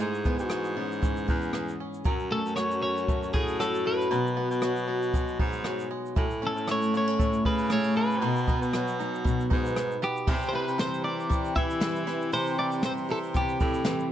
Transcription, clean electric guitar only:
Already playing: G#4
0.45 F#4
2.32 A4
2.56 C#5
2.83 C#5
3.34 G#4
3.60 A4
3.87 B4
6.47 A4
6.71 C#5
6.97 C#5
7.46 B4
7.72 C#5
7.97 B4
10.04 G4
10.49 C5
10.55 B4
10.81 C5
11.04 D5
11.56 E5
12.34 C5
12.59 D5
12.86 C5
13.12 A4
13.37 G4

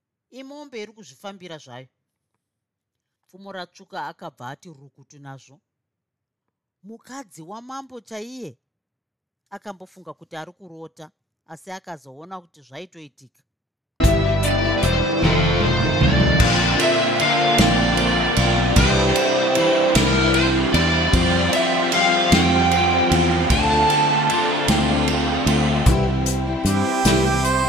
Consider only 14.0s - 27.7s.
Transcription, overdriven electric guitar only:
14.04 G2
14.43 D3
14.84 E3
15.23 F2
15.63 D#3
16.01 A3
16.40 A#2 D3 A#3 D4 F4
16.79 A#3 D4 F4
17.19 D3 A#3 D4 F4
17.58 A#3 D4 F4
17.98 D3 A#3 D4 F4
18.37 A#3 D4 F4
18.76 C3 E3 G3 C4 E4
19.16 G3 C4 E4
19.56 E3 G3 C4 E4
19.95 G3 C4 E4
20.34 E3 G3 C4 E4
20.73 G3 C4 E4
21.13 F3 G3 C4 F4
21.53 G3 C4 F4
21.91 F3 G3 C4 F4
22.31 G3 C4 F4
22.70 F3 G3 C4 F4
23.09 G3 C4 F4
23.49 D3 A3 D4 F4
23.89 A3 D4 F4
24.28 D3 A3 D4 F4
24.67 A3 D4 F4
25.07 D3 A3 D4 F4
25.47 A3 D4 F4

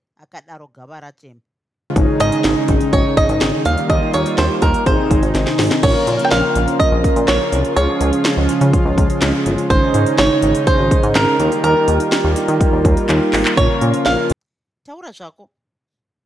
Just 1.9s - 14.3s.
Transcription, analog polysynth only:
1.96 C#4 D#4 G#4
3.65 A#3 D#4 G4
4.86 C4 D#4 G#4
5.83 C#4 F4 A#4
7.77 C#4 F4 G#4
9.70 C#4 D#4 G#4
11.39 D#4 G4 A#4
13.57 C#4 F4 A#4

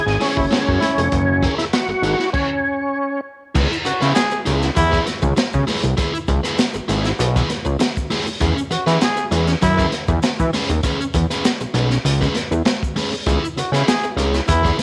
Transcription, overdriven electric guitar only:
0.20 E4 G#4 C#5
0.36 muted overdriven electric guitar stroke
0.51 E4 G#4 C#5
0.82 muted overdriven electric guitar stroke
0.98 muted overdriven electric guitar stroke
1.43 E4 G#4 A#4
1.89 muted overdriven electric guitar stroke
2.03 E4 G#4 A#4
2.19 muted overdriven electric guitar stroke
3.55 E4 G#4 B4
3.72 muted overdriven electric guitar stroke
3.85 muted overdriven electric guitar stroke
4.01 E4 G#4 B4
4.16 muted overdriven electric guitar stroke
4.32 muted overdriven electric guitar stroke
4.46 E4 G#4 B4
4.62 muted overdriven electric guitar stroke
4.75 muted overdriven electric guitar stroke
4.91 E4 G#4 B4
5.06 muted overdriven electric guitar stroke
5.22 muted overdriven electric guitar stroke
5.36 muted overdriven electric guitar stroke
5.67 E4 G#4 B4
5.83 muted overdriven electric guitar stroke
5.97 E4 G#4 B4
6.13 muted overdriven electric guitar stroke
6.28 muted overdriven electric guitar stroke
6.43 E4 G#4 B4
6.57 muted overdriven electric guitar stroke
6.74 muted overdriven electric guitar stroke
6.88 E4 G#4 B4
7.05 muted overdriven electric guitar stroke
7.20 muted overdriven electric guitar stroke
7.36 E4 G#4 B4
7.50 muted overdriven electric guitar stroke
7.65 muted overdriven electric guitar stroke
7.79 muted overdriven electric guitar stroke
8.10 E4 G#4 B4
8.26 muted overdriven electric guitar stroke
8.41 C#4 G#4 B4
8.56 muted overdriven electric guitar stroke
8.71 muted overdriven electric guitar stroke
8.86 C#4 G#4 B4
9.01 muted overdriven electric guitar stroke
9.17 muted overdriven electric guitar stroke
9.31 C#4 G#4 B4
9.48 muted overdriven electric guitar stroke
9.62 muted overdriven electric guitar stroke
9.78 C#4 G#4 B4
9.92 muted overdriven electric guitar stroke
10.09 muted overdriven electric guitar stroke
10.23 muted overdriven electric guitar stroke
10.53 C#4 G#4 B4
10.70 muted overdriven electric guitar stroke
10.83 C#4 G#4 B4
10.99 muted overdriven electric guitar stroke
11.15 muted overdriven electric guitar stroke
11.31 C#4 G#4 B4
11.45 muted overdriven electric guitar stroke
11.61 muted overdriven electric guitar stroke
11.74 C#4 G#4 B4
11.91 muted overdriven electric guitar stroke
12.05 muted overdriven electric guitar stroke
12.21 C#4 G#4 B4
12.36 muted overdriven electric guitar stroke
12.52 muted overdriven electric guitar stroke
12.65 muted overdriven electric guitar stroke
12.96 C#4 G#4 B4
13.12 muted overdriven electric guitar stroke
13.27 E4 G#4 B4
13.43 muted overdriven electric guitar stroke
13.57 muted overdriven electric guitar stroke
13.73 E4 G#4 B4
13.88 muted overdriven electric guitar stroke
14.04 muted overdriven electric guitar stroke
14.17 E4 G#4 B4
14.34 muted overdriven electric guitar stroke
14.48 muted overdriven electric guitar stroke
14.63 E4 G#4 B4
14.78 muted overdriven electric guitar stroke

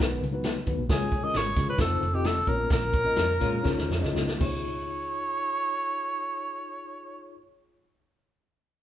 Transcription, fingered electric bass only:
0.00 B1
0.23 C#2
0.67 D#2
0.78 B1
0.89 C#2
1.34 G#1
1.56 C#3
1.78 F1
2.01 F1
2.47 A#1
2.70 A#1
3.17 F2
3.42 A#2
3.65 C#2
3.77 D#2
3.90 F2
4.02 C#2
4.16 C#2
4.40 C#2

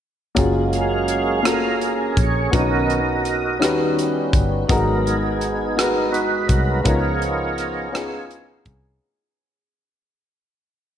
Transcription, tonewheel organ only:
0.36 F#3 G#3 A#3
0.73 C#4 G#4 F5
1.47 C#4 G#4 A#4
2.18 C#5
2.53 D#3 B3 C#4 F#4 A#4 D#5
3.60 G3 B3 C#4
4.67 F#3 B3 A#4
5.06 B3 D#4 G#4
5.77 A#4
6.05 A#4
6.12 D#4 F#4 B4
6.47 F#3 B3 A#4
6.84 F3 B3 D#4 F4 G#4 A#4 C#5

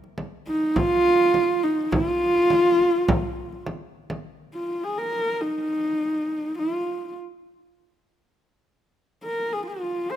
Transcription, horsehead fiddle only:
0.47 D#4
0.77 F4
1.63 D#4
1.92 F4
4.54 F4
4.84 G#4
4.98 A#4
5.41 D#4
6.59 F4
9.23 A#4
9.53 G#4
9.67 F4
10.11 C5

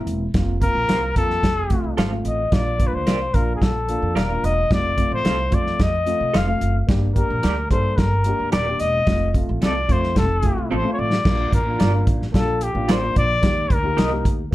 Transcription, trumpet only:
0.63 A#4
1.18 A4
2.27 D#5
2.53 D5
2.87 B4
2.95 C5
3.35 A#4
3.56 G#4
3.62 A4
4.16 A#4
4.45 D#5
4.73 D5
5.14 C5
5.54 D5
5.83 D#5
6.37 F5
7.16 A#4
7.71 C5
7.99 A#4
8.52 D5
8.80 D#5
9.65 D5
9.92 C5
10.18 A4
10.73 C5
10.93 C#5
10.99 D5
11.55 A#4
12.35 A4
12.63 G4
12.91 C5
13.18 D5
13.73 A#4

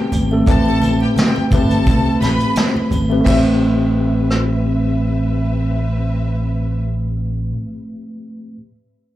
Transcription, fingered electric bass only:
0.13 G#1
0.48 A1
1.38 muted fingered electric bass stroke
1.52 G1
1.87 C2
2.22 A1
2.92 G#1
3.27 A1

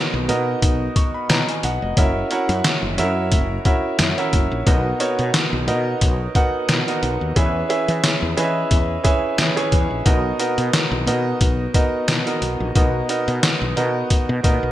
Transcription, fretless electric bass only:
0.14 B1
0.29 B2
0.62 B1
1.30 B2
1.64 B1
1.82 F1
1.97 F#1
2.49 F#2
2.82 F#1
2.98 F#2
3.32 F#1
4.00 F#2
4.33 F#1
4.52 A#1
4.67 B1
5.19 B2
5.53 B1
5.68 B2
6.02 B1
6.69 B2
7.03 B1
7.21 D#2
7.36 E2
7.88 E3
8.22 E2
8.38 E3
8.71 E2
9.38 E3
9.72 E2
9.91 A#1
10.06 B1
10.58 B2
10.91 B1
11.07 B2
11.41 B1
12.08 B2
12.42 B1
12.60 A#1
12.76 B1
13.28 B2
13.62 B1
13.77 B2
14.29 B2
14.44 A#2
14.63 B1

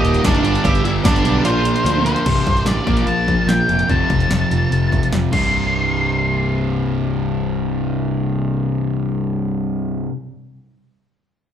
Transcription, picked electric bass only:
0.03 D#1
0.24 F#1
0.43 G1
0.65 G1
0.84 G1
1.05 G1
1.24 B1
1.44 A#1
1.85 D2
2.26 C1
2.47 C1
2.66 A1
2.87 A#1
3.06 A#1
3.47 A#1
3.69 F1
3.89 F1
4.10 F1
4.30 F1
4.52 F1
4.71 F1
5.13 F1
5.33 C1

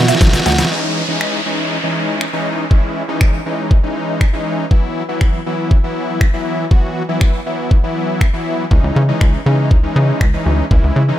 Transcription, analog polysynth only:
Already playing: E3 F#3 B3 E4 F#4
0.58 E3 F#3 B3 E4 F#4
0.71 E3 G#3 C#4 D#4
1.08 E3 G#3 C#4 D#4
1.46 E3 G#3 C#4 D#4
1.83 E3 G#3 C#4 D#4
2.33 E3 G#3 C#4 D#4
2.71 E3 G#3 C#4 E4
3.08 E3 G#3 C#4 D#4
3.46 E3 G#3 C#4 D#4
3.83 E3 G#3 C#4 D#4
4.33 E3 G#3 C#4 D#4
4.71 E3 F#3 B3 E4
5.09 E3 F#3 B3 E4
5.46 E3 F#3 B3 E4
5.84 E3 F#3 B3 E4
6.34 E3 F#3 B3 E4
6.71 E3 F#3 B3 F#4
7.09 E3 F#3 B3 E4
7.46 E3 F#3 B3 E4
7.83 E3 F#3 B3 E4
8.33 E3 F#3 B3 E4
8.71 E3 G#3 C#4 D#4
9.08 E3 G#3 C#4 D#4
9.46 E3 G#3 C#4 D#4
9.83 E3 G#3 C#4 D#4
10.34 E3 G#3 C#4 D#4
10.71 E3 G#3 C#4 E4
11.08 E3 G#3 C#4 D#4

